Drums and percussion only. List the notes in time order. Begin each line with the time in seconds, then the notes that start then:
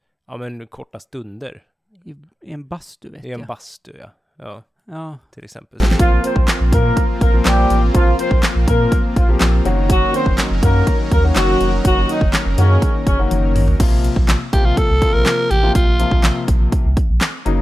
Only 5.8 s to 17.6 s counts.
5.83 snare
5.91 snare
5.99 kick, closed hi-hat
6.24 closed hi-hat
6.36 kick
6.48 snare, clap, closed hi-hat
6.73 kick, closed hi-hat
6.97 kick, closed hi-hat
7.21 kick, closed hi-hat
7.45 snare, clap, closed hi-hat
7.70 closed hi-hat
7.95 kick, closed hi-hat
8.19 closed hi-hat
8.31 kick
8.43 snare, clap, closed hi-hat
8.68 kick, closed hi-hat
8.92 kick, closed hi-hat
9.16 kick, closed hi-hat
9.41 snare, clap, closed hi-hat
9.65 closed hi-hat
9.90 kick, closed hi-hat
10.14 closed hi-hat
10.26 kick
10.38 snare, clap, closed hi-hat
10.63 kick, closed hi-hat
10.87 kick, closed hi-hat
11.12 kick, closed hi-hat
11.36 snare, clap, closed hi-hat
11.61 closed hi-hat
11.85 kick, closed hi-hat
12.09 closed hi-hat
12.21 kick
12.33 snare, clap, closed hi-hat
12.58 closed hi-hat
12.82 kick, closed hi-hat
13.07 kick, closed hi-hat
13.31 closed hi-hat, high tom
13.56 mid tom, open hi-hat
13.68 floor tom
13.80 kick, closed hi-hat, crash
14.04 closed hi-hat
14.16 kick
14.29 snare, clap, closed hi-hat
14.53 kick, closed hi-hat
14.77 kick, closed hi-hat
15.02 kick, closed hi-hat
15.26 snare, clap, closed hi-hat
15.51 closed hi-hat
15.75 kick, closed hi-hat
16.00 closed hi-hat
16.11 kick
16.24 snare, clap, closed hi-hat
16.48 kick, closed hi-hat
16.72 kick, closed hi-hat
16.97 kick, closed hi-hat
17.21 snare, clap, closed hi-hat
17.46 closed hi-hat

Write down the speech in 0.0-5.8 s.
Ja, men korta stunder. I, i en bastu vet I en jag. bastu, ja. Ja, ja. till exempel.